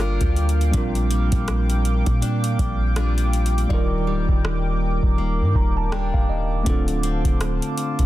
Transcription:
Already playing: 808-style bass G1, tine electric piano G3 A#3 D4 F4 A4, steel-string acoustic guitar G3, analog synth pad A#3 F5 G5 D6
0.00 steel-string acoustic guitar D4 F4 A#4
0.21 808-style bass D2, kick, closed hi-hat
0.36 closed hi-hat
0.49 closed hi-hat
0.61 closed hi-hat
0.71 808-style bass A#1, steel-string acoustic guitar A#2, tine electric piano G3 C4 D4, kick, closed hi-hat
0.76 tine electric piano F4 A#4
0.95 closed hi-hat
1.11 steel-string acoustic guitar G3, closed hi-hat
1.32 808-style bass A#1, kick, closed hi-hat
1.48 cross-stick, closed hi-hat
1.70 closed hi-hat
1.85 closed hi-hat
2.06 808-style bass A#2, kick, closed hi-hat
2.22 steel-string acoustic guitar D4, closed hi-hat
2.44 closed hi-hat
2.59 808-style bass A#1, kick, closed hi-hat
2.96 steel-string acoustic guitar G3 D4 F4, cross-stick, closed hi-hat
3.18 closed hi-hat
3.33 closed hi-hat
3.46 closed hi-hat
3.58 closed hi-hat
3.68 808-style bass D#1, steel-string acoustic guitar D#3, tine electric piano G3 D#4 D5, analog synth pad A#4, kick
3.73 tine electric piano F4 A#4
4.07 808-style bass D1, steel-string acoustic guitar G3
4.29 808-style bass D#1, kick
4.45 cross-stick
5.03 808-style bass D#1, kick
5.18 steel-string acoustic guitar A#3
5.41 808-style bass G2
5.55 808-style bass D#1, tine electric piano A#5, kick
5.77 tine electric piano A5
5.92 steel-string acoustic guitar G3 A#3 D4, tine electric piano G5, cross-stick
6.14 808-style bass D#1, tine electric piano F5, kick
6.29 tine electric piano D#5
6.63 808-style bass D1, steel-string acoustic guitar D3, tine electric piano A3 C4 D4, analog synth pad C5 F5 A5, kick, closed hi-hat
6.68 tine electric piano F4 A4
6.88 closed hi-hat
7.03 steel-string acoustic guitar C4, closed hi-hat
7.25 808-style bass D1, kick, closed hi-hat
7.41 cross-stick, closed hi-hat
7.62 closed hi-hat
7.78 closed hi-hat
7.99 808-style bass D1, kick, closed hi-hat

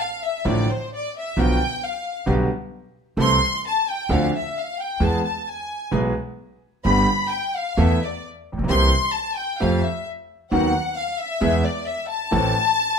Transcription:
0.00 violin section F5
0.24 violin section E5
0.45 grand piano A1 A2 D3 F3 A3 E4, upright bass A1, violin section D5
0.70 violin section C5
0.95 violin section D5
1.18 violin section E5
1.36 upright bass B1, grand piano B1 B2 D3 F3 B3 F4, violin section G5
1.84 violin section F5
2.26 grand piano B1 B2 D3 G3 B3 G4, upright bass B1
3.17 upright bass C2, grand piano C2 C3 E3 A3 C4 A4, violin section C6
3.67 violin section A5
3.89 violin section G5
4.09 upright bass D2, grand piano D2 D3 F3 C4 D4 A4, violin section F5
4.35 violin section E5
4.56 violin section F5
4.80 violin section G5
5.00 upright bass E2, grand piano E2 E3 G#3 B3 G#4, violin section A5
5.25 violin section A5
5.48 violin section G#5
5.91 grand piano B1 B2 E3 G#3 B3 G#4, upright bass B1
6.84 upright bass G1, grand piano G1 G2 D3 G3 B3 G4, violin section B5
7.30 violin section G5
7.55 violin section F5
7.77 upright bass E2, grand piano E2 E3 A3 B3 A4, violin section E5
8.03 violin section D5
8.52 grand piano A1, upright bass A1
8.57 grand piano A#1, upright bass A#1
8.64 grand piano B1, upright bass B1
8.69 grand piano C2 C3 E3 A#3 C4 G4, upright bass C2, violin section C6
9.13 violin section A5
9.35 violin section G5
9.60 grand piano F2 F3 A3 C4 G4, upright bass F2, violin section F5
9.83 violin section E5
10.51 upright bass D#2, grand piano D#2 D#3 F#3 B3 F#4, violin section F#5
10.97 violin section F5
11.19 violin section E5
11.41 grand piano E2 E3 G#3 B3 G#4, upright bass E2
11.64 violin section D5
11.86 violin section E5
12.09 violin section A5
12.31 grand piano A1 A2 E3 A3 C4 A4, upright bass A1

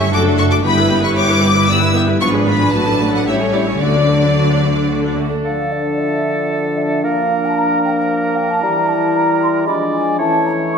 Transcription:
Already playing: double bass section G1, cello section G2, violin section E5 C#6
0.00 viola section E4 G4
0.11 double bass section F#1, cello section F#2, french horn section A3 D4, viola section F#4 A4, violin section A4 D6
0.25 viola section D4 F#4
0.38 viola section F#4 A4, violin section C#6
0.51 viola section D4 F#4, violin section D6
0.64 double bass section G1, cello section G2, french horn section G3 E4, viola section B3 G4, violin section B4 B5
0.77 viola section E4 B4
0.90 viola section B3 G4
1.03 viola section E4 B4, violin section C#6
1.16 viola section B3 G4, violin section C#5 D6
1.29 viola section E4 B4
1.43 viola section B3 G4, violin section B4
1.56 viola section E4 B4
1.69 french horn section G3 E4, viola section B3 G4, violin section D5 E6
1.82 viola section E4 B4
1.94 viola section B3 G4, violin section E5
2.08 viola section E4 B4
2.20 double bass section G#1, cello section G#2, french horn section F3 D4, viola section B3 F4, violin section B4 C#6
2.34 viola section D4 G#4
2.47 viola section B3 F4, violin section B5
2.61 viola section D4 G#4
2.72 double bass section A1, cello section A2, french horn section F#3 D4, viola section A3 F#4, violin section A5
2.87 viola section D4 A4
3.00 viola section A3 F#4
3.13 viola section D4 A4, violin section F#5
3.27 french horn section G3 C#4, viola section E4 G4, violin section C#5 E5
3.40 viola section C#4 A4
3.53 viola section E4 G4, violin section D5
3.66 viola section C#4 A4, violin section C#5
3.80 double bass section D2, cello section D3, french horn section F#3 D4, viola section A3 F#4, violin section D5
3.94 viola section D4 A4
4.09 viola section A3 F#4
4.22 viola section D4 A4
4.36 viola section A3 F#4
4.49 viola section D4 A4
4.62 viola section A3 F#4
4.76 viola section D4 A4
4.90 viola section A3 F#4
5.03 viola section D4 A4
5.17 viola section A3 F#4
5.31 viola section D4 A4
5.44 bassoon D3, french horn section F3 D4, clarinet D4, oboe A4, flute section F5
5.72 flute section D5
5.98 flute section E5
6.51 flute section D5
6.77 flute section E5
7.04 bassoon A#3, oboe A#4, flute section F5
7.44 flute section A5
7.57 flute section A#5
7.83 flute section G5
8.09 flute section F5
8.35 flute section G5
8.49 flute section A5
8.61 french horn section E3 E4, bassoon G3, clarinet E4, flute section A#5
8.88 flute section A5
9.14 flute section A#5
9.40 flute section C6
9.67 french horn section F3 D4, bassoon G#3, clarinet F4, oboe D5, flute section B5
9.93 flute section G#5
10.19 french horn section E3 C#4, bassoon A3, clarinet E4, oboe C#5, flute section A5
10.46 flute section A#5
10.72 flute section C#6

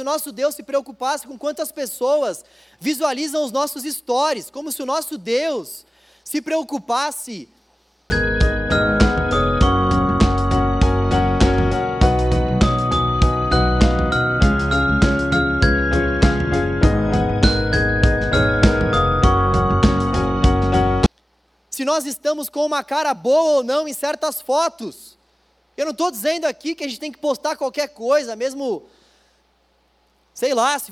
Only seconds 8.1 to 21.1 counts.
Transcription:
Already playing: upright bass G#1, grand piano G#2 D#3 A#4 D#5, tonewheel organ D#3 G#3 B3 G#4
8.10 grand piano B3 D#4 G#4 A#4, glockenspiel G#6, closed hi-hat, floor tom
8.40 grand piano B3 D#4 G#4 D#5, kick, closed hi-hat
8.69 upright bass G#1, grand piano B3 D#4 G#4 D#5, glockenspiel F6, closed hi-hat, floor tom
9.00 grand piano B3 D#4 G#4 F#5, kick, snare, clap, closed hi-hat
9.17 floor tom
9.31 upright bass F1, grand piano B3 D#4 G#4 C#5, glockenspiel D#6, closed hi-hat
9.61 upright bass F#1, tonewheel organ C#3 F#3 A#3 F#4, grand piano C#3 C#4 F#4 A#4 F#5, glockenspiel C#6, kick, closed hi-hat
9.91 grand piano C#4 F#4 A#4 F#5, closed hi-hat, floor tom
10.09 upright bass F#1
10.21 upright bass F#1, grand piano C#4 F#4 A#4 F#5, kick, snare, clap, closed hi-hat
10.38 closed hi-hat
10.50 grand piano C#4 F#4 A#4 F#5, closed hi-hat, floor tom
10.81 upright bass F#1, grand piano C#4 F#4 A#4 G#5, kick, closed hi-hat
11.11 grand piano C#4 F#4 A#4 F#5, closed hi-hat, floor tom
11.40 upright bass F#1, grand piano C#4 F#4 A#4 C#5, kick, snare, clap, closed hi-hat
11.58 floor tom
11.71 upright bass A#1, grand piano C#4 F#4 A#4 F#5, closed hi-hat
12.01 upright bass B1, grand piano B2 F#3 D#4 F#4 B4 F#5, tonewheel organ D#3 F#3 B3, kick, closed hi-hat
12.19 closed hi-hat
12.31 grand piano D#4 F#4 B4 F#5, closed hi-hat, floor tom
12.48 upright bass B1
12.61 upright bass B1, grand piano D#4 F#4 B4 C#5, glockenspiel D#6, kick, snare, clap, closed hi-hat
12.79 closed hi-hat
12.90 grand piano D#4 F#4 B4 G#5, glockenspiel D#6, closed hi-hat, floor tom
13.21 grand piano D#4 F#4 B4 G#5, kick, closed hi-hat
13.51 upright bass B1, grand piano D#4 F#4 B4 F#5, glockenspiel F#6, closed hi-hat, floor tom
13.80 grand piano D#4 F#4 B4 F5, kick, snare, clap, closed hi-hat
13.99 floor tom
14.10 upright bass B1, grand piano D#4 F#4 B4 F#5, glockenspiel F6, closed hi-hat
14.40 upright bass C#2, grand piano C#3 G#3 C#4 F4 G#4 F5, tonewheel organ C#3 F3 G#3 F4, kick, closed hi-hat
14.60 closed hi-hat
14.71 grand piano C#4 F4 G#4 F5, glockenspiel F6, closed hi-hat
14.89 upright bass C#2
15.02 upright bass C#2, grand piano C#4 F4 G#4 C#5, kick, snare, clap, closed hi-hat
15.19 closed hi-hat
15.31 grand piano C#4 F4 G#4 F5, glockenspiel F6, closed hi-hat, floor tom
15.61 upright bass C#2, grand piano C#4 F4 G#4 B4, glockenspiel G#6, kick, closed hi-hat
15.91 grand piano C#4 F4 G#4 C#5, closed hi-hat, floor tom
16.21 upright bass C#2, grand piano C#4 F4 G#4 F5, kick, snare, clap, closed hi-hat
16.40 floor tom
16.51 upright bass F#1, grand piano C#4 F4 G#4 F5, closed hi-hat
16.81 upright bass G#1, grand piano G#2 D#3 B3 D#4 G#4 D#5, tonewheel organ B2 D#3 D#4, kick, closed hi-hat
17.10 grand piano B3 D#4 G#4 F#5, closed hi-hat, floor tom
17.29 upright bass G#1
17.41 upright bass G#1, grand piano B3 D#4 G#4 A#4, glockenspiel F#6, kick, snare, clap, closed hi-hat
17.72 grand piano B3 D#4 G#4 D#5, glockenspiel G#6, closed hi-hat, floor tom
18.02 grand piano B3 D#4 G#4 D#5, kick, closed hi-hat
18.20 snare
18.31 upright bass G#1, grand piano B3 D#4 G#4 C#5, glockenspiel F6, closed hi-hat, floor tom
18.62 grand piano B3 D#4 G#4 A#4, kick, snare, clap, closed hi-hat
18.81 floor tom
18.92 upright bass F1, grand piano B3 D#4 G#4 F5, glockenspiel D#6, closed hi-hat
19.22 upright bass F#1, tonewheel organ C#3 F#3 A#3 F#4, grand piano C#3 C#4 F#4 A#4 F#5, glockenspiel C#6, kick, closed hi-hat
19.52 grand piano C#4 F#4 A#4 F#5, closed hi-hat, floor tom
19.70 upright bass F#1
19.82 upright bass F#1, grand piano C#4 F#4 A#4 C#5, kick, snare, clap, closed hi-hat
20.00 closed hi-hat
20.13 grand piano C#4 F#4 A#4 G#5, closed hi-hat, floor tom
20.42 upright bass F#1, grand piano C#4 F#4 A#4 F#5, kick, closed hi-hat
20.61 snare
20.72 grand piano C#4 F#4 A#4 F#5, closed hi-hat, floor tom
21.03 grand piano C#4

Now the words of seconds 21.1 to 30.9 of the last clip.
se nós estamos com uma cara boa ou não em certas fotos. Eu não estou dizendo aqui que a gente tem que postar qualquer coisa, mesmo, sei lá, se